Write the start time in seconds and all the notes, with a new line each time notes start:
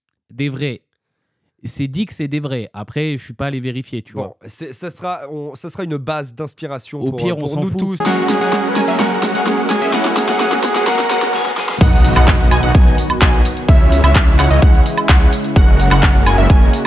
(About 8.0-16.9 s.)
Already playing: C#4 G#4, riser
8.05 F#3 G#3 A#3 C#4 F#4 G#4 A#4 F#5, snare, closed hi-hat
8.18 closed hi-hat
8.29 G#4, snare, open hi-hat
8.40 F#3 G#3 A#3 C#4 F#4 G#4 A#4 F#5, closed hi-hat
8.53 snare, closed hi-hat
8.65 closed hi-hat
8.69 B4
8.76 G#3 C#4 F#4 A#4 G#5, snare, open hi-hat
8.87 F#3 G#3 A#3 C#4 F#4 G#4 A#4 E5, closed hi-hat
8.99 F#3 G#3 A#3 C#4 F#4 G#4 A#4 F#5, snare, closed hi-hat
9.11 closed hi-hat
9.23 snare, open hi-hat
9.34 F#3 G#3 A#3 C#4 F#4 G#4 A#4 F#5, closed hi-hat
9.47 G#4, snare, closed hi-hat
9.58 closed hi-hat
9.64 A#4
9.70 G#3 C#4 F#4 G#4 A#4 G#5, snare, open hi-hat
9.81 F#3 G#3 A#3 C#4 F#4 G#4 A#4 E5, closed hi-hat
9.93 E3 F#3 G#3 A#3 B3 C#4 E4 F#4 G#4 A#4 F#5, snare, closed hi-hat
10.05 snare, closed hi-hat
10.17 G#4, snare, open hi-hat
10.28 F#3 G#3 A#3 C#4 F#4 G#4 A#4 F#5, snare, closed hi-hat
10.40 F#3 G#3 A#3 C#4 F#4 G#4 A#4 F#5, snare, closed hi-hat
10.52 snare, closed hi-hat
10.64 G#4, snare, open hi-hat
10.75 F#3 G#3 A#3 C#4 F#4 G#4 A#4 F#5, snare, closed hi-hat
10.87 F#3 G#3 A#3 C#4 F#4 G#4 A#4 F#5, snare, closed hi-hat, swell
10.99 snare, closed hi-hat
11.10 F#3 G#3 A#3 C#4 F#4 G#4 A#4 F#5, snare, open hi-hat
11.22 snare, closed hi-hat
11.33 F#3 A#3 C#4 G#4, snare
11.46 snare
11.57 F#3 A#3 C#4 G#4, snare
11.69 snare
11.81 B1 D#3 F#3 B3 D#4 F#4 D#5 F#5, kick, closed hi-hat, crash, impact
11.93 closed hi-hat
12.04 open hi-hat
12.16 B1 B3 D#4 F#4 D#5 F#5, clap, closed hi-hat, high woodblock
12.28 kick, clap, closed hi-hat
12.40 closed hi-hat
12.51 B1 B3 D#4 F#4 D#5 G#5, open hi-hat, high woodblock
12.63 B1 B3 D#4 F#4 D#5 F#5, closed hi-hat
12.75 B1 B3 D#4 D#5 G#5, kick, closed hi-hat
12.86 closed hi-hat
12.98 open hi-hat
13.10 closed hi-hat, high woodblock
13.22 B1 B3 D#4 F#4 D#5 G#5, kick, clap, closed hi-hat
13.33 closed hi-hat
13.45 open hi-hat
13.57 closed hi-hat
13.68 C#2 C#3 E3 G#3 C#4 E4 C#5 E5, kick, closed hi-hat
13.80 closed hi-hat
13.92 open hi-hat
14.04 C#2 G#3 C#4 E4 C#5 E5, closed hi-hat, high woodblock
14.15 kick, clap, closed hi-hat
14.27 closed hi-hat
14.39 C#2 G#3 C#4 E4 C#5 F#5, clap, open hi-hat, high woodblock
14.51 C#2 G#3 C#4 E4 C#5 D#5, closed hi-hat
14.62 C#2 G#3 C#4 E4 C#5 F#5, kick, closed hi-hat
14.74 closed hi-hat
14.86 open hi-hat
14.98 closed hi-hat, high woodblock
15.09 C#2 G#3 C#4 E4 C#5 F#5, kick, clap, closed hi-hat
15.21 closed hi-hat
15.33 open hi-hat
15.44 closed hi-hat
15.56 F#1 G#3 A#3 C#4 F#4 A#4 F#5, kick, closed hi-hat
15.68 closed hi-hat
15.80 open hi-hat
15.91 F#1 G#3 C#4 F#4 A#4 F#5, clap, closed hi-hat, high woodblock
16.03 kick, clap, closed hi-hat
16.15 closed hi-hat
16.26 F#1 G#3 C#4 F#4 A#4 G#5, open hi-hat, high woodblock
16.38 F#1 G#3 C#4 F#4 A#4 E5, closed hi-hat
16.50 F#1 G#3 C#4 F#4 A#4 G#5, kick, closed hi-hat
16.62 closed hi-hat
16.73 open hi-hat